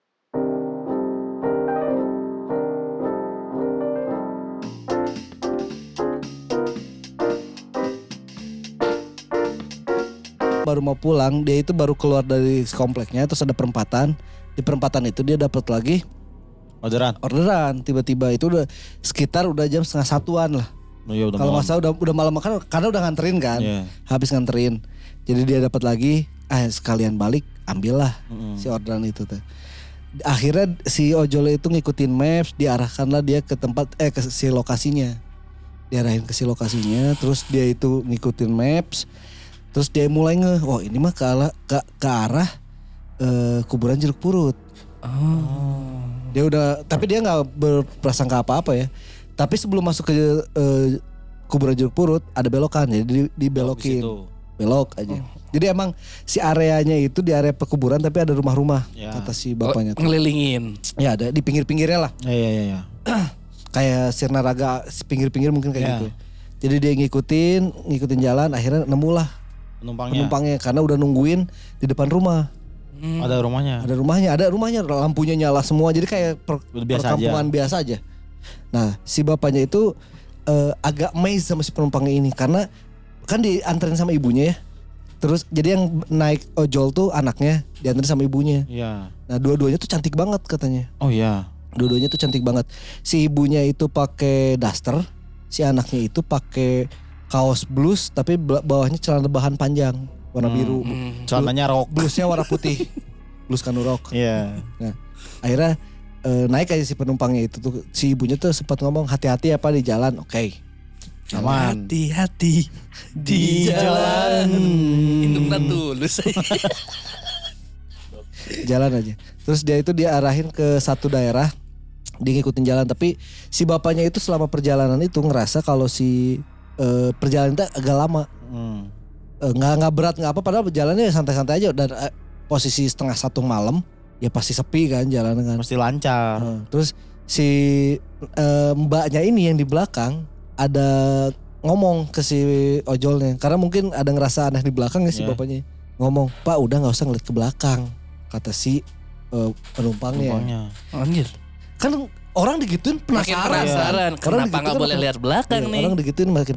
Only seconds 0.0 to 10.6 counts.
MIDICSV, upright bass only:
0, 0, Header, 1, 3, 480
1, 0, Start_track
1, 0, Tempo, 267977
1, 593, Time_signature, 4, 2, 24, 8
1, 19066, End_track
2, 0, Start_track
2, 0, Title_t, "Upright bass"
2, 0, Program_c, 0, 32
2, 8286, Note_on_c, 0, 34, 71
2, 9194, Note_off_c, 0, 34, 0
2, 9242, Note_on_c, 0, 29, 67
2, 9835, Note_off_c, 0, 29, 0
2, 9908, Note_on_c, 0, 34, 56
2, 10027, Note_off_c, 0, 34, 0
2, 10038, Note_on_c, 0, 37, 60
2, 10186, Note_off_c, 0, 37, 0
2, 10218, Note_on_c, 0, 38, 72
2, 11120, Note_off_c, 0, 38, 0
2, 11149, Note_on_c, 0, 37, 77
2, 12064, Note_off_c, 0, 37, 0
2, 12103, Note_on_c, 0, 36, 75
2, 13021, Note_off_c, 0, 36, 0
2, 13072, Note_on_c, 0, 31, 75
2, 13986, Note_off_c, 0, 31, 0
2, 14022, Note_on_c, 0, 33, 68
2, 14474, Note_off_c, 0, 33, 0
2, 14516, Note_on_c, 0, 36, 67
2, 14962, Note_off_c, 0, 36, 0
2, 14986, Note_on_c, 0, 38, 70
2, 15902, Note_off_c, 0, 38, 0
2, 15935, Note_on_c, 0, 31, 73
2, 16857, Note_off_c, 0, 31, 0
2, 16916, Note_on_c, 0, 38, 76
2, 17635, Note_off_c, 0, 38, 0
2, 17854, Note_on_c, 0, 39, 76
2, 18583, Note_off_c, 0, 39, 0
2, 18822, Note_on_c, 0, 32, 73
2, 19066, Note_off_c, 0, 32, 0
2, 19066, End_track
3, 0, Start_track
3, 0, Title_t, "Muted upright bass strokes"
3, 17681, Note_on_c, 9, 29, 35
3, 17860, Note_off_c, 9, 29, 0
3, 18637, Note_on_c, 9, 29, 36
3, 18816, Note_off_c, 9, 29, 0
3, 19066, End_track
0, 0, End_of_file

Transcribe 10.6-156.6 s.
baru mau pulang dia itu baru keluar dari kompleknya terus ada perempatan. Di perempatan itu dia dapat lagi Orderan. orderan tiba-tiba itu udah sekitar udah jam setengah satuan lah. Oh, iya, Kalau salah udah udah malam makan karena udah nganterin kan. Iya. Habis nganterin. Jadi dia dapat lagi ah sekalian balik ambillah Mm-mm. si orderan itu tuh. akhirnya si ojol itu ngikutin maps diarahkanlah dia ke tempat eh ke si lokasinya diarahin ke si lokasinya terus dia itu ngikutin maps terus dia mulai nge oh ini mah ke arah ke, ke arah eh, kuburan jeruk purut Oh. dia udah tapi dia nggak berprasangka apa-apa ya tapi sebelum masuk ke eh, kuburan jeruk purut ada belokan jadi di- dibelokin situ. belok aja jadi emang si areanya itu di area pekuburan tapi ada rumah-rumah Ya. kata si Oh, bapaknya tuh. ngelilingin. ya ada di pinggir-pinggirnya lah Ya ya ya. ya. kayak Sirna Raga pinggir-pinggir mungkin kayak Ya. gitu. Jadi dia ngikutin, ngikutin jalan, akhirnya nemulah Penumpangnya. penumpangnya karena udah nungguin di depan rumah. Hmm. Ada rumahnya. Ada rumahnya, ada rumahnya, lampunya nyala semua. Jadi kayak per, Biasa perkampungan biasa aja. Nah, si bapaknya itu eh, agak amazed sama si penumpangnya ini karena kan dianterin sama ibunya ya. Terus jadi yang naik ojol tuh anaknya dianterin sama ibunya. Iya. Nah, dua-duanya tuh cantik banget katanya. Oh iya. Dua-duanya tuh cantik banget. Si ibunya itu pakai daster, si anaknya itu pakai kaos blues tapi bawahnya celana bahan panjang warna biru. Hmm. Celananya rok. Bluesnya warna putih. Blues kanurok. Iya. Nah, akhirnya eh, naik aja si penumpangnya itu tuh si ibunya tuh sempat ngomong hati-hati apa di jalan. Oke. Aman. Hati-hati Di jalan. Indungna tulus. Jalan aja. Terus dia itu dia arahin ke satu daerah dia ngikutin jalan tapi si bapaknya itu selama perjalanan itu ngerasa kalau si eh, perjalanan itu agak lama Hmm. Eh, nggak nggak berat nggak apa padahal jalannya santai-santai aja dan eh, posisi setengah satu malam ya pasti sepi kan jalanan kan Pasti lancar. Nah, terus si eh, mbaknya ini yang di belakang ada ngomong ke si ojolnya karena mungkin ada ngerasa aneh di belakang ya si Ya. bapaknya ngomong pak udah nggak usah ngeliat ke belakang kata si eh, penumpangnya Penumpangnya. Anjir. kan orang digituin Makin penasaran penasaran. Orang Kenapa nggak boleh makin- lihat belakang Iya, nih? orang digituin makin